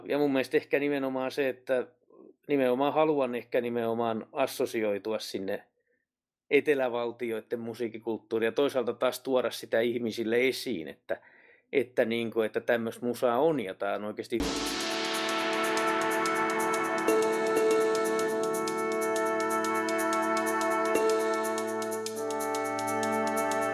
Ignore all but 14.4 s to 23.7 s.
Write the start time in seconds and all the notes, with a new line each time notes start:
14.42 A3 E4 F#4 A4, downlifter, shaker
14.56 closed hi-hat, shaker
14.66 shaker
14.81 closed hi-hat, shaker
14.91 shaker
15.04 closed hi-hat, shaker
15.14 shaker
15.29 closed hi-hat, shaker
15.39 shaker
15.53 closed hi-hat, shaker
15.64 shaker
15.77 closed hi-hat, shaker
15.87 shaker
16.01 closed hi-hat, shaker
16.11 shaker
16.26 closed hi-hat, shaker
16.35 shaker
16.50 closed hi-hat, shaker
16.60 shaker
16.73 closed hi-hat, shaker
16.84 shaker
16.98 closed hi-hat, shaker
17.08 A4, shaker
17.22 closed hi-hat, shaker
17.33 shaker
17.46 closed hi-hat, shaker
17.56 A4, shaker
17.71 A4, closed hi-hat, shaker
17.81 shaker
17.95 closed hi-hat, shaker
18.05 shaker
18.19 closed hi-hat, shaker
18.29 A3 E4 F#4 A4, shaker
18.43 closed hi-hat, shaker
18.54 shaker
18.67 closed hi-hat, shaker
18.78 shaker
18.92 closed hi-hat, shaker
19.02 shaker
19.16 closed hi-hat, shaker
19.26 shaker
19.40 closed hi-hat, shaker
19.50 shaker
19.64 closed hi-hat, shaker
19.75 shaker
19.88 closed hi-hat, shaker
19.99 shaker
20.13 closed hi-hat, shaker
20.23 shaker
20.37 closed hi-hat, shaker
20.47 shaker
20.61 closed hi-hat, shaker
20.71 shaker
20.85 closed hi-hat, shaker
20.95 A4, shaker
21.10 closed hi-hat, shaker
21.20 shaker
21.34 closed hi-hat, shaker
21.44 shaker
21.58 closed hi-hat, shaker
21.68 shaker
21.82 closed hi-hat, shaker
21.92 shaker
22.06 closed hi-hat, shaker
22.16 A3 D4 G4 A4 D5, shaker
22.31 closed hi-hat, shaker
22.40 shaker
22.54 closed hi-hat, shaker
22.65 shaker
22.79 closed hi-hat, shaker
22.88 shaker
23.03 closed hi-hat, shaker
23.12 shaker
23.27 closed hi-hat, shaker
23.37 shaker
23.51 closed hi-hat, shaker
23.62 shaker